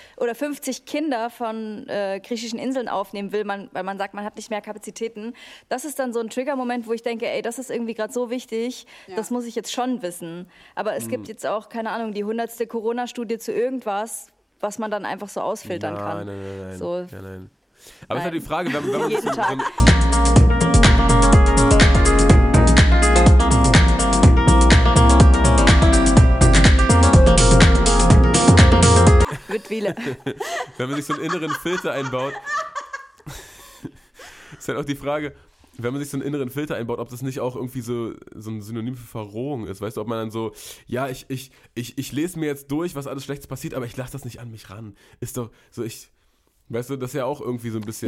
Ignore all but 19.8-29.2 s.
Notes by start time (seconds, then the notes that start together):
Already playing: A#1 G#3 A#3 C#4 D#4
19.88 A#3, kick, clap, closed hi-hat, high conga, shaker
20.01 closed hi-hat, high conga
20.12 A#3, shaker
20.25 closed hi-hat, muted conga, shaker
20.36 kick, closed hi-hat, high conga, low conga, shaker
20.50 A#4
20.60 A#3, muted conga, high conga, shaker
20.74 F1, closed hi-hat, shaker
20.84 A#3, kick, clap, closed hi-hat, low conga, shaker
20.98 A#3, muted conga
21.09 A#3, mid tom, shaker
21.22 C#4, closed hi-hat, shaker
21.33 G#4, kick, closed hi-hat, muted conga, shaker
21.46 A#4, closed hi-hat
21.57 C#4, mid tom, shaker
21.71 F1 G#3, closed hi-hat, muted conga, shaker
21.81 A#3, kick, clap, closed hi-hat, high conga, shaker
21.95 F4, kick, closed hi-hat
22.05 G#4, shaker
22.19 closed hi-hat, muted conga, shaker
22.29 G#4, kick, closed hi-hat, low conga, shaker
22.54 A#1 D#4, muted conga, low conga, shaker
22.67 closed hi-hat, high conga, shaker
22.78 kick, clap, closed hi-hat, shaker
22.91 F4, muted conga
23.02 G#4, shaker
23.15 F3, closed hi-hat, shaker
23.26 C2 G3 C4 E4, kick, closed hi-hat, muted conga, high conga, shaker
23.39 A#3, closed hi-hat
23.50 A#3, mid tom, shaker
23.64 G1, closed hi-hat, mid tom, muted conga, shaker
23.74 A#3, kick, clap, closed hi-hat, high conga, shaker
23.88 closed hi-hat, high conga
23.99 A#3, shaker
24.13 closed hi-hat, muted conga, shaker
24.23 kick, closed hi-hat, high conga, low conga, shaker
24.37 A#4
24.47 A#1 A#3, muted conga, high conga, shaker
24.61 closed hi-hat, shaker
24.72 A#3, kick, clap, closed hi-hat, low conga, shaker
24.85 A#3, muted conga
24.95 C2 A#3, mid tom, shaker
25.09 C#4, closed hi-hat, shaker
25.20 G4, kick, closed hi-hat, muted conga, high conga, shaker
25.34 A#4, closed hi-hat
25.44 C#4, mid tom, shaker
25.58 G1 G3, closed hi-hat, muted conga, shaker
25.68 A#3, kick, clap, closed hi-hat, high conga, shaker
25.82 E4, kick, closed hi-hat
25.92 G4, shaker
26.06 closed hi-hat, muted conga, shaker
26.17 G4, kick, closed hi-hat, low conga, shaker
26.41 G1 G4, muted conga, low conga, shaker
26.55 clap, closed hi-hat, high conga, shaker
26.65 kick, clap, closed hi-hat, shaker
26.78 G4, closed hi-hat, muted conga
26.89 E2 A#3, shaker
27.03 C#4, closed hi-hat, shaker
27.13 F1 F3 F4 G#4 C5, kick, closed hi-hat, muted conga, high conga, shaker
27.26 A#3, closed hi-hat, low bongo
27.37 A#3 A#4, mid tom, open hi-hat, shaker
27.51 closed hi-hat, mid tom, low bongo, muted conga, shaker
27.61 A#3, kick, clap, closed hi-hat, high conga, shaker
27.75 closed hi-hat, low bongo, high conga
27.86 A#3 G#4, open hi-hat, shaker
27.99 closed hi-hat, low bongo, muted conga, shaker
28.10 kick, closed hi-hat, high conga, low conga, shaker
28.23 A#4, low bongo
28.34 A#3 C5, open hi-hat, high bongo, muted conga, high conga, shaker
28.39 A#4
28.48 F2, closed hi-hat, low bongo, shaker
28.58 A#3 C#5, kick, clap, closed hi-hat, low conga, shaker
28.63 C5
28.72 A#3, high bongo, low bongo, muted conga
28.82 A#3 A#4, mid tom, open hi-hat, shaker
28.96 C4, closed hi-hat, low bongo, shaker
29.06 G#4, kick, closed hi-hat, muted conga, shaker
29.20 A#4, closed hi-hat, low bongo